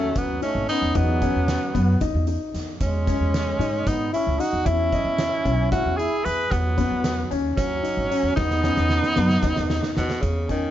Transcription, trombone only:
Already playing: F#3
0.16 F#3
0.44 A3
0.70 B3
0.96 F#3
2.81 G#3
3.87 B3
4.14 C#4
4.39 D#4
4.67 C#4
5.72 C#4
6.00 E4
6.26 G#4
6.54 F#3
7.56 F#3
8.37 B3

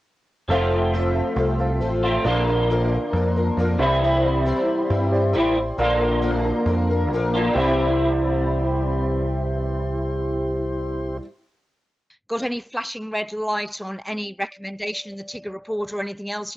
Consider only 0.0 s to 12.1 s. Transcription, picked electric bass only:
0.49 F1
1.36 C2
1.81 A1
2.25 A#1
3.13 F2
3.57 F2
3.79 C2
4.90 G2
5.34 A1
5.78 A#1
6.66 F2
7.12 A#1
7.56 C2

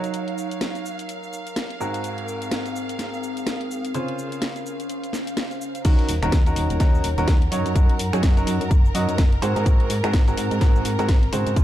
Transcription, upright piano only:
Already playing: F#3 D#4 F#4 A#4 C#5
1.80 G#2 C4 F#4 G#4 A#4
3.94 C#3 C#4 F4 G#4 C5
5.85 D#3 C#4 D#4 F#4 A#4
6.23 D#3 C#4 D#4 F#4 A#4
6.47 D#3 C#4 D#4 F#4 A#4
6.80 D#3 C#4 D#4 F#4 A#4
7.18 D#3 C#4 D#4 F#4 A#4
7.52 F#3 C#4 D#4 F#4 C#5
7.75 F#3 C#4 D#4 F#4 A#4
8.13 F#3 C#4 D#4 F#4 G#4
8.37 F#3 C#4 D#4 F#4 A#4
8.94 F#3 C#4 D#4 F#4 D#5
9.42 G#2 C4 F#4 G#4 C5
9.56 G#2 C4 F#4 G#4 A#4
9.66 G#2 C4 F#4 G#4 A#4
10.04 G#2 C4 F#4 G#4 A#4
10.28 G#2 C4 F#4 G#4 A#4
10.61 G#2 C4 F#4 G#4 A#4
10.99 G#2 C4 F#4 G#4 A#4
11.32 C#3 C4 F#4 G#4 C5
11.56 C#3 C#4 F4 G#4 C5

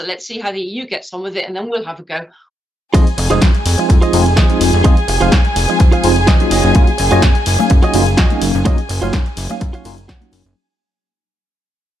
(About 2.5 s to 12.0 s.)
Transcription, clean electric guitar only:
2.94 F4 G#4 C5 D#5
3.18 muted clean electric guitar stroke
3.30 F4 G#4 C5 D#5
3.54 muted clean electric guitar stroke
3.78 muted clean electric guitar stroke
3.89 muted clean electric guitar stroke
4.01 F4 G#4 C5 D#5
4.36 F4 G#4 C5 D#5
4.84 F4 G#4 C5 D#5
5.08 muted clean electric guitar stroke
5.20 F4 G#4 C5 F5
5.44 muted clean electric guitar stroke
5.68 muted clean electric guitar stroke
5.79 muted clean electric guitar stroke
5.92 F4 G#4 C5 F5
6.27 F4 G#4 C5 D#5
6.50 F4 F#4 C#5 D#5
6.98 muted clean electric guitar stroke
7.11 F4 F#4 C#5 D#5
7.35 muted clean electric guitar stroke
7.59 muted clean electric guitar stroke
7.70 muted clean electric guitar stroke
7.82 F4 F#4 C#5 D#5
8.17 F4 F#4 C#5 D#5
8.65 F4 F#4 C#5 D#5
8.89 muted clean electric guitar stroke
9.02 F4 F#4 C#5 F5
9.26 muted clean electric guitar stroke
9.49 muted clean electric guitar stroke
9.60 muted clean electric guitar stroke
9.73 F4 F#4 C#5 F5
10.08 F4 F#4 C#5 F#5

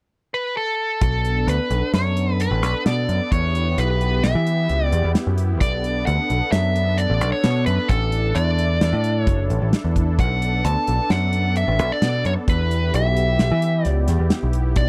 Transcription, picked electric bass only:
1.02 B1
1.47 D2
1.71 B1
1.93 F#2
2.51 A1
2.62 B1
2.86 B2
3.09 F#2
3.32 E2
3.78 B1
4.23 B1
4.35 E3
4.70 C#2
4.93 E2
5.04 E2
5.27 F#2
5.61 B1
6.07 D2
6.30 B1
6.52 F#2
7.10 A1
7.21 B1
7.44 B2
7.67 F#2
7.89 A1
8.36 E2
8.82 E2
8.93 A2
9.27 F#1
9.50 A1
9.62 A1
9.84 E2
10.19 B1
10.65 D2
10.88 B1
11.10 F#2
11.68 A1
11.79 B1
12.02 B2
12.25 F#2
12.48 E2
12.94 B1
13.40 B1
13.51 E3
13.86 C#2
14.09 E2
14.20 E2
14.43 B1
14.76 B1

